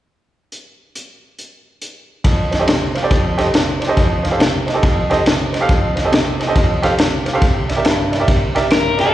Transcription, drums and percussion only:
0.52 closed hi-hat soft
0.95 closed hi-hat medium
1.39 closed hi-hat soft
1.82 closed hi-hat medium
2.24 kick medium
2.24 snare soft
2.24 ride medium
2.52 snare soft
2.52 ride soft
2.68 snare loud
2.68 ride medium
2.95 snare soft
2.95 ride soft
3.11 kick medium
3.11 snare soft
3.11 ride medium
3.38 snare soft
3.38 ride medium
3.54 snare loud
3.54 ride medium
3.82 snare soft
3.82 ride medium
3.97 kick medium
3.97 snare soft
3.97 ride medium
4.25 snare soft
4.25 ride soft
4.40 snare medium
4.40 ride medium
4.68 snare soft
4.68 ride soft
4.83 kick medium
4.83 snare soft
4.83 ride medium
5.11 snare soft
5.11 ride soft
5.26 snare loud
5.26 ride medium
5.54 snare soft
5.54 ride medium
5.69 kick loud
5.69 snare soft
5.69 ride medium
5.97 snare soft
5.97 ride soft
6.13 snare loud
6.13 ride medium
6.40 snare soft
6.40 ride medium
6.56 kick loud
6.56 snare soft
6.56 ride medium
6.83 snare soft
6.83 ride medium
6.98 snare loud
6.98 ride medium
7.26 snare soft
7.26 ride medium
7.42 kick loud
7.42 snare soft
7.42 ride medium
7.69 snare soft
7.69 ride medium
7.85 snare loud
7.85 ride medium
8.13 snare soft
8.13 ride soft
8.28 kick medium
8.28 snare soft
8.28 ride medium
8.56 snare soft
8.56 ride medium
8.70 snare loud
8.70 ride medium
8.99 snare soft
8.99 ride medium

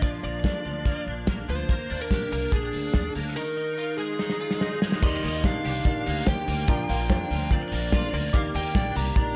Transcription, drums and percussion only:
0.02 kick loud
0.02 closed hi-hat medium
0.44 kick loud
0.44 snare loud
0.44 closed hi-hat medium
0.85 kick medium
0.85 closed hi-hat medium
1.27 kick loud
1.27 snare loud
1.27 closed hi-hat medium
1.69 kick loud
1.69 closed hi-hat medium
1.90 open hi-hat medium
2.11 kick loud
2.11 snare medium
2.11 closed hi-hat medium
2.32 open hi-hat medium
2.52 kick medium
2.52 closed hi-hat medium
2.73 open hi-hat medium
2.93 kick loud
2.93 snare loud
2.93 closed hi-hat medium
3.15 open hi-hat medium
4.19 snare soft
4.30 snare medium
4.51 snare medium
4.61 snare medium
4.82 snare loud
4.92 snare medium
5.03 kick loud
5.03 crash loud
5.24 open hi-hat medium
5.44 kick loud
5.44 snare loud
5.44 closed hi-hat medium
5.65 open hi-hat medium
5.85 kick loud
5.85 closed hi-hat medium
6.06 open hi-hat medium
6.26 kick loud
6.26 snare loud
6.26 closed hi-hat medium
6.48 open hi-hat medium
6.68 kick loud
6.68 closed hi-hat medium
6.89 open hi-hat medium
7.10 kick loud
7.10 snare loud
7.10 closed hi-hat medium
7.31 open hi-hat medium
7.51 kick loud
7.51 closed hi-hat medium
7.72 open hi-hat medium
7.92 kick loud
7.92 snare loud
7.92 closed hi-hat medium
8.13 open hi-hat medium
8.34 kick loud
8.34 closed hi-hat medium
8.55 open hi-hat medium
8.75 kick loud
8.75 snare loud
8.75 closed hi-hat medium
8.96 open hi-hat medium
9.16 kick loud
9.16 closed hi-hat medium

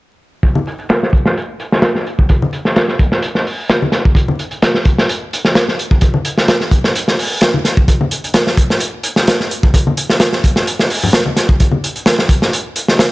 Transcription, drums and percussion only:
0.43 kick medium
0.43 closed hi-hat medium
0.55 high conga medium
0.67 closed hi-hat medium
0.79 closed hi-hat soft
0.89 snare loud
0.89 closed hi-hat medium
1.03 snare soft
1.13 kick medium
1.13 closed hi-hat medium
1.26 snare medium
1.37 closed hi-hat medium
1.60 closed hi-hat medium
1.72 snare soft
1.82 snare loud
1.82 closed hi-hat medium
1.95 snare soft
2.07 closed hi-hat medium
2.19 kick medium
2.29 kick loud
2.29 closed hi-hat medium
2.42 high conga medium
2.53 closed hi-hat medium
2.65 snare soft
2.76 snare loud
2.76 closed hi-hat medium
2.88 snare soft
2.99 kick medium
2.99 closed hi-hat medium
3.12 snare soft
3.22 closed hi-hat medium
3.35 snare soft
3.47 open hi-hat medium
3.69 snare loud
3.69 closed hi-hat medium
3.82 high conga medium
3.92 snare soft
3.92 closed hi-hat medium
4.05 kick medium
4.15 kick loud
4.15 closed hi-hat medium
4.28 high conga medium
4.39 closed hi-hat medium
4.51 closed hi-hat soft
4.62 snare loud
4.62 closed hi-hat medium
4.75 snare soft
4.85 kick medium
4.85 closed hi-hat medium
4.98 snare medium
5.09 closed hi-hat medium
5.33 closed hi-hat medium
5.45 snare soft
5.55 snare loud
5.55 closed hi-hat medium
5.68 snare soft
5.79 closed hi-hat medium
5.91 kick medium
6.01 kick loud
6.01 closed hi-hat medium
6.14 high conga medium
6.25 closed hi-hat medium
6.38 snare soft
6.48 snare loud
6.48 closed hi-hat medium
6.61 snare soft
6.71 kick medium
6.71 closed hi-hat medium
6.84 snare medium
6.95 closed hi-hat medium
7.08 snare soft
7.19 open hi-hat medium
7.41 snare loud
7.41 closed hi-hat medium
7.54 high conga medium
7.65 snare soft
7.65 closed hi-hat medium
7.77 kick medium
7.88 kick loud
7.88 closed hi-hat medium
8.01 high conga medium
8.11 closed hi-hat medium
8.24 closed hi-hat soft
8.34 snare loud
8.34 closed hi-hat medium
8.47 snare soft
8.57 kick medium
8.57 closed hi-hat medium
8.70 snare soft
8.80 closed hi-hat medium
9.03 closed hi-hat medium
9.16 snare soft
9.27 snare loud
9.27 closed hi-hat medium
9.40 snare soft
9.51 closed hi-hat medium
9.63 kick medium
9.74 kick loud
9.74 closed hi-hat medium
9.87 high conga medium
9.97 closed hi-hat medium
10.10 snare soft
10.20 snare loud
10.20 closed hi-hat medium
10.33 snare soft
10.44 kick medium
10.44 closed hi-hat medium
10.56 snare soft
10.67 closed hi-hat medium
10.79 snare soft
10.90 open hi-hat medium
11.03 low conga medium
11.13 snare loud
11.13 closed hi-hat medium
11.26 high conga medium
11.37 snare soft
11.37 closed hi-hat medium
11.49 kick medium
11.60 kick loud
11.60 closed hi-hat medium
11.72 high conga medium
11.84 closed hi-hat medium
11.96 closed hi-hat soft
12.06 snare loud
12.06 closed hi-hat medium
12.19 snare medium
12.29 kick medium
12.29 closed hi-hat medium
12.42 snare soft
12.53 closed hi-hat medium
12.76 closed hi-hat medium
12.88 snare soft
12.99 snare loud
12.99 closed hi-hat medium

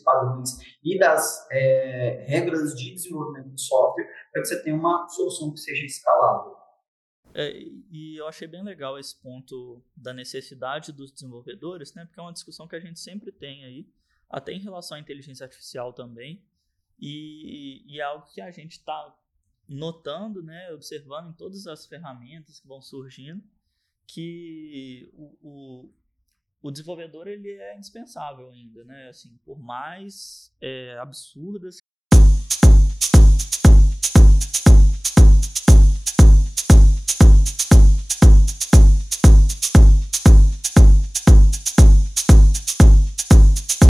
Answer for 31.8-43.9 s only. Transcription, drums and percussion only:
32.12 kick loud
32.12 cabasa soft
32.51 cabasa soft
32.63 kick loud
32.63 cabasa soft
33.02 cabasa soft
33.14 kick loud
33.14 cabasa soft
33.39 cabasa soft
33.52 cabasa soft
33.65 kick loud
33.65 cabasa medium
34.03 cabasa soft
34.16 kick loud
34.16 cabasa soft
34.41 cabasa soft
34.54 cabasa soft
34.66 kick loud
34.66 cabasa soft
35.05 cabasa soft
35.17 kick loud
35.17 cabasa soft
35.43 cabasa soft
35.56 cabasa soft
35.68 kick loud
35.68 cabasa soft
36.07 cabasa soft
36.19 kick loud
36.19 cabasa medium
36.58 cabasa soft
36.70 kick loud
36.70 cabasa soft
37.08 cabasa soft
37.21 kick loud
37.21 cabasa medium
37.46 cabasa soft
37.59 cabasa soft
37.72 kick loud
37.72 cabasa medium
38.10 cabasa soft
38.22 kick loud
38.22 cabasa soft
38.48 cabasa soft
38.61 cabasa soft
38.73 kick loud
38.73 cabasa soft
39.12 cabasa soft
39.24 kick loud
39.24 cabasa soft
39.50 cabasa soft
39.63 cabasa soft
39.75 kick loud
39.75 cabasa soft
40.14 cabasa soft
40.26 kick loud
40.26 cabasa soft
40.64 cabasa soft
40.77 kick loud
40.77 cabasa soft
41.15 cabasa soft
41.27 kick loud
41.27 cabasa soft
41.53 cabasa soft
41.66 cabasa soft
41.78 kick loud
41.78 cabasa soft
42.17 cabasa soft
42.29 kick loud
42.29 cabasa soft
42.55 cabasa soft
42.68 cabasa soft
42.80 kick loud
42.80 cabasa soft
43.19 cabasa soft
43.31 kick loud
43.31 cabasa soft
43.56 cabasa soft
43.69 cabasa soft
43.82 kick medium
43.82 cabasa soft

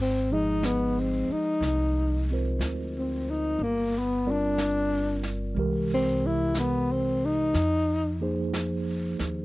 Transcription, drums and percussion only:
0.63 brush sweep soft
0.63 snare soft
0.63 hi-hat pedal medium
1.62 brush sweep soft
1.62 snare soft
2.61 brush sweep soft
2.61 snare soft
2.61 hi-hat pedal soft
3.59 brush sweep soft
4.58 brush sweep soft
4.58 snare soft
4.58 hi-hat pedal medium
5.23 snare soft
5.56 brush sweep soft
6.54 brush sweep soft
6.54 snare soft
6.54 hi-hat pedal medium
7.54 brush sweep soft
7.54 snare soft
8.53 brush sweep soft
8.53 snare soft
8.53 hi-hat pedal soft
9.19 snare soft

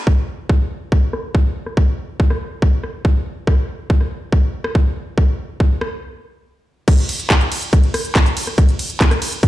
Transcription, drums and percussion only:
0.07 kick loud
0.49 kick loud
0.49 cross-stick soft
0.92 kick loud
1.13 cross-stick medium
1.35 kick loud
1.66 cross-stick soft
1.77 kick loud
2.20 kick loud
2.30 cross-stick medium
2.62 kick loud
2.84 cross-stick soft
3.05 kick loud
3.47 kick loud
3.47 cross-stick medium
3.90 kick loud
4.01 cross-stick soft
4.32 kick loud
4.64 cross-stick medium
4.75 kick loud
5.18 kick loud
5.18 cross-stick soft
5.60 kick loud
5.81 cross-stick medium
6.88 kick loud
6.88 closed hi-hat loud
6.88 crash loud
6.98 closed hi-hat medium
7.09 open hi-hat loud
7.09 ride medium
7.20 closed hi-hat medium
7.30 kick loud
7.30 cross-stick soft
7.30 clap loud
7.30 closed hi-hat loud
7.41 closed hi-hat medium
7.52 open hi-hat loud
7.52 ride medium
7.62 closed hi-hat medium
7.73 kick loud
7.73 closed hi-hat loud
7.83 closed hi-hat medium
7.94 cross-stick medium
7.94 open hi-hat loud
7.94 ride medium
8.05 closed hi-hat medium
8.15 kick loud
8.15 clap loud
8.15 closed hi-hat loud
8.26 closed hi-hat medium
8.37 open hi-hat loud
8.37 ride medium
8.47 cross-stick soft
8.47 closed hi-hat medium
8.58 kick loud
8.58 closed hi-hat loud
8.69 closed hi-hat medium
8.79 open hi-hat loud
8.79 ride medium
8.90 closed hi-hat medium
9.01 kick loud
9.01 clap loud
9.01 closed hi-hat medium
9.11 cross-stick medium
9.11 closed hi-hat medium
9.22 open hi-hat loud
9.22 ride medium
9.32 closed hi-hat medium
9.43 kick loud
9.43 closed hi-hat loud

